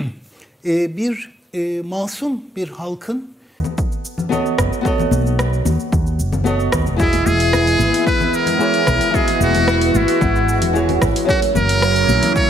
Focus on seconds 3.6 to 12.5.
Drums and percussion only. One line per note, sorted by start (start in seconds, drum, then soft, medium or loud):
3.64 low conga medium
3.64 shaker soft
3.78 kick loud
3.78 shaker soft
3.92 shaker soft
4.05 shaker medium
4.18 low conga medium
4.18 shaker soft
4.32 low conga medium
4.32 shaker soft
4.46 shaker soft
4.58 kick medium
4.58 cross-stick medium
4.58 shaker medium
4.73 shaker soft
4.85 kick loud
4.85 shaker soft
4.98 high conga medium
4.98 low conga medium
4.98 shaker soft
5.11 high conga loud
5.11 shaker medium
5.26 shaker soft
5.39 cross-stick medium
5.39 shaker soft
5.53 shaker soft
5.65 high conga medium
5.65 low conga medium
5.65 shaker medium
5.80 shaker soft
5.92 kick loud
5.92 shaker soft
6.07 shaker soft
6.20 shaker medium
6.32 low conga medium
6.32 shaker soft
6.46 shaker soft
6.60 shaker soft
6.72 kick medium
6.72 cross-stick medium
6.72 shaker medium
6.86 shaker soft
6.99 kick loud
6.99 shaker soft
7.13 open hi-hat soft
7.13 high conga medium
7.13 shaker soft
7.26 high conga medium
7.26 shaker medium
7.40 open hi-hat soft
7.40 shaker soft
7.53 cross-stick medium
7.53 low conga medium
7.53 shaker soft
7.67 open hi-hat soft
7.67 shaker soft
7.79 high conga medium
7.79 shaker medium
7.94 open hi-hat medium
7.94 shaker soft
8.07 kick loud
8.07 shaker soft
8.20 low conga medium
8.20 shaker soft
8.34 shaker medium
8.46 open hi-hat medium
8.46 low conga medium
8.46 shaker soft
8.60 shaker soft
8.74 open hi-hat soft
8.74 shaker soft
8.87 kick medium
8.87 cross-stick medium
8.87 low conga medium
8.87 shaker medium
9.01 open hi-hat soft
9.01 shaker soft
9.14 kick loud
9.14 shaker soft
9.28 open hi-hat soft
9.28 high conga soft
9.28 shaker soft
9.41 high conga medium
9.41 shaker medium
9.55 open hi-hat soft
9.55 low conga medium
9.55 shaker soft
9.68 cross-stick medium
9.68 shaker soft
9.81 open hi-hat soft
9.81 shaker soft
9.95 high conga medium
9.95 shaker medium
10.08 open hi-hat medium
10.08 shaker soft
10.21 kick loud
10.21 low conga medium
10.21 shaker soft
10.36 shaker soft
10.49 shaker medium
10.62 open hi-hat medium
10.62 low conga medium
10.62 shaker soft
10.76 shaker soft
10.89 open hi-hat soft
10.89 low conga medium
10.89 shaker soft
11.02 kick medium
11.02 cross-stick medium
11.02 shaker medium
11.16 open hi-hat medium
11.16 shaker soft
11.29 kick loud
11.29 shaker soft
11.42 open hi-hat soft
11.42 high conga medium
11.42 shaker soft
11.55 high conga medium
11.55 low conga medium
11.55 shaker medium
11.69 open hi-hat medium
11.69 shaker soft
11.82 cross-stick medium
11.82 shaker soft
11.96 open hi-hat soft
11.96 shaker soft
12.09 high conga medium
12.09 shaker medium
12.23 open hi-hat medium
12.23 low conga medium
12.23 shaker soft
12.36 kick loud
12.36 shaker soft